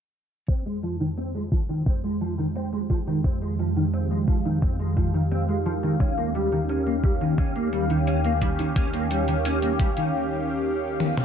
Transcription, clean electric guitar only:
0.48 C4
0.66 G#3
0.83 F3
1.00 D#3
1.18 C4
1.35 G#3
1.52 F3
1.69 D#3
1.86 C4
2.04 G#3
2.21 F3
2.38 D#3
2.55 C4
2.73 G#3
2.90 F3
3.07 D#3
3.24 C4
3.42 G#3
3.59 F3
3.76 D#3
3.93 C4
4.11 G#3
4.28 F3
4.45 D#3
4.62 C4
4.80 G#3
4.97 F3
5.14 D#3
5.31 C4
5.49 G#3
5.66 F3
5.83 D#3
6.00 C#4
6.18 A#3
6.35 G3
6.52 D#3
6.69 C#4
6.87 A#3
7.04 G3
7.21 D#3
7.39 C#4
7.56 A#3
7.73 G3
7.90 D#3
8.07 C#4
8.25 A#3
8.42 G3
8.59 D#3
8.76 C#4
8.93 A#3
9.11 G3
9.28 D#3
9.45 C#4
9.62 A#3
9.80 G3
9.97 D#3

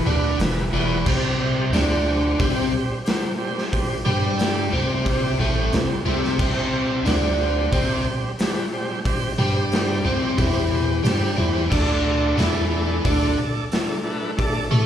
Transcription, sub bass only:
0.07 D2
0.39 E1
0.73 E1
1.06 C2
1.73 D2
2.40 C2
4.06 G2
4.73 C2
5.40 A1
5.73 C2
6.07 C2
6.39 C2
7.06 D2
7.73 C2
9.39 G2
10.05 C2
10.39 E2
11.05 G2
11.38 E2
11.72 D2
12.38 E2
13.05 D2
14.72 A2

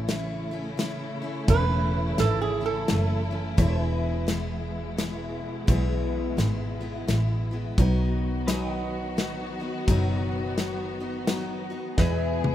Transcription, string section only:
Already playing: C#3 E3 A3 E4
3.58 B2 G#3
7.77 D#3 F#3 B3 F#4
11.97 G#3 E4 G#4

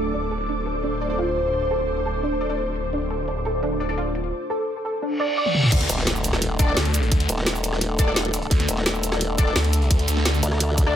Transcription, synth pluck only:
0.14 D4
0.31 A4
0.49 D4
0.66 A4
0.84 D4
1.19 F4
1.71 A4
2.06 A4
2.23 D4
2.93 D4
3.10 A4
3.28 D4
3.45 A4
3.63 D4
3.98 F4
4.50 A4
4.85 A4
5.02 D4
5.20 D5
5.37 D5

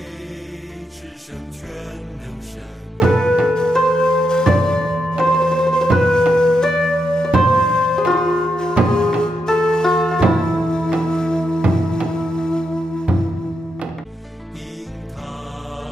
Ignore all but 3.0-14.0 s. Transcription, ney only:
3.02 B4
3.56 B4
3.75 C5
4.29 C5
4.48 D5
5.12 D5
5.19 C5
5.73 C5
5.91 B4
6.63 D5
7.35 C5
8.07 F4
8.12 E4
8.18 F4
8.58 F4
8.77 G#4
9.48 A4
10.20 E4

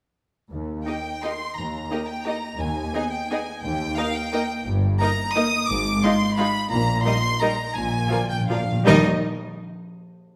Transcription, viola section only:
0.88 A#3 D#4
1.23 A#3 D#4
1.91 A#3 D#4
2.26 A#3 D#4
2.95 B3 D#4
3.31 B3 D#4
3.98 A#3 D#4
4.33 A#3 D#4
5.01 A#3 D#4
5.36 A#3 D#4
6.04 G#3 D#4
6.38 G#3 D#4
7.06 G3 D#4
7.42 G3 D#4
8.10 F3 F4
8.49 F3 F4
8.86 G3 D#4

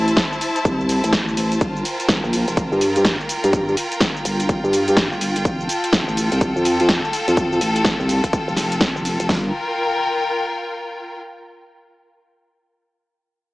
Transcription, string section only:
Already playing: E4 C5 A5
1.61 F4
1.75 G5
1.80 A#4
5.63 A4
9.29 F4
9.38 A#4
9.46 G5

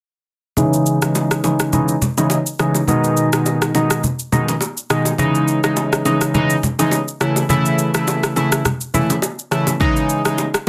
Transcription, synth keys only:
0.57 C#3 E3 G#3 D#4
1.02 C#3 E3 G#3 D#4
1.44 C#3 E3 G#3 D#4
1.73 C#3 E3 G#3 D#4
2.17 C#3 E3 G#3 D#4
2.59 C#3 E3 G#3 D#4
2.88 B2 D#3 G#3 D#4
3.33 B2 D#3 G#3 D#4
3.75 B2 D#3 G#3 D#4
4.32 B2 D#3 G#3 D#4
4.90 B2 D#3 G#3 D#4
5.19 C#3 E3 G#3 D#4
5.63 C#3 E3 G#3 D#4
6.05 C#3 E3 G#3 D#4
6.34 C#3 E3 G#3 D#4
6.79 C#3 E3 G#3 D#4
7.21 C#3 E3 A3 E4
7.49 C#3 E3 A3 E4
7.94 C#3 E3 A3 E4
8.36 C#3 E3 A3 E4
8.94 C#3 E3 A3 E4
9.51 C#3 E3 A3 E4
9.80 C#3 E3 G#3 D#4
10.25 C#3 E3 G#3 D#4

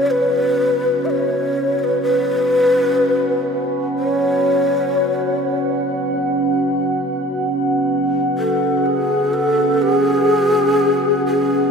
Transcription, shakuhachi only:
0.06 C#5
0.11 B4
1.05 E5
1.10 C#5
1.79 C#5
1.84 B4
2.03 B4
3.99 C#5
8.38 A4
8.86 G#4
9.34 A4
9.82 G#4
11.26 G#4

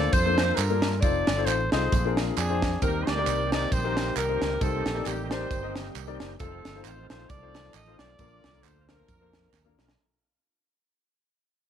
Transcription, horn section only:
Already playing: F4 A4 D5
0.12 F4 A4 C5
0.56 D4 F4 A#4
1.00 A4 D5
1.46 C5
1.72 F4 G#4 C5
2.37 C4 D4 G#4
2.83 G4 A#4
3.07 G4 A#4 D5
3.52 D5
3.72 G4 C5
4.17 G4 A#4
4.62 D#4 A4
5.06 G4
5.32 D#4 G4 C5
6.40 C4 D#4 A4
6.84 C5
7.08 C5
7.29 A4 D5
7.75 D#5
7.99 F4 A4 D5
8.64 C5
8.89 D4 F4 A#4

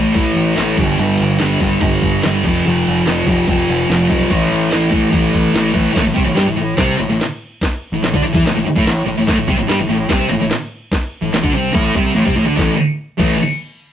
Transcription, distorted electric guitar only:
Already playing: A2 E3 A3
0.15 A2 E3 A3
0.56 A2 E3 A3
0.78 G2 D3 G3
0.99 G2 D3 G3
1.39 G2 D3 G3
1.61 G2 D3 G3
1.81 G2 D3 G3
2.24 G2 D3 G3
2.45 F2 C3 F3
2.66 F2 C3 F3
3.06 F2 C3 F3
3.27 F2 C3 F3
3.48 F2 C3 F3
3.90 F2 C3 F3
4.09 F2 C3 F3
4.29 A2 E3 A3
4.71 A2 E3 A3
4.91 A2 E3 A3
5.11 A2 E3 A3
5.54 A2 E3 A3
5.73 A2 E3 A3
5.94 A2 A3
6.04 A2
6.14 C3 C4
6.26 A2
6.35 G3 G4
6.45 A2
6.57 A2
6.78 C3 C4
6.98 A2
7.10 A2
7.94 A2
8.04 A2
8.14 D3 D4
8.24 A2
8.34 E3 E4
8.46 A2
8.56 A2
8.65 muted distorted electric guitar stroke
8.76 A2 A3
8.86 A2
9.06 A2
9.18 A2
9.28 A2 A3
9.39 A2
9.48 C3 C4
9.58 A2
9.68 G3 G4
9.79 A2
9.89 A2
10.09 C3 C4
10.30 A2
10.41 A2
11.22 A2
11.33 A2
11.44 D3 D4
11.54 C3 C4
11.74 A2 A3
11.96 C3 C4
12.14 A2 A3
12.25 C3 C4
12.36 A2 A3
12.46 D3 D4
12.57 A2 E3 A3
13.18 A2 E3 A3

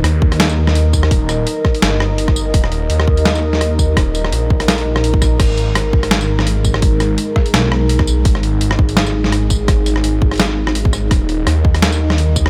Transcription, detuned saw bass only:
0.04 D#2
1.11 D#1
1.83 G1
2.54 D#1
2.90 D#2
3.97 D#1
4.32 A#1
4.86 A#1
5.40 G#1
5.75 G#1
6.82 G#1
7.54 B1
8.25 G#1
8.61 G#1
9.68 G#1
10.04 G#1
10.75 G#1
11.11 D#1
11.47 D#2

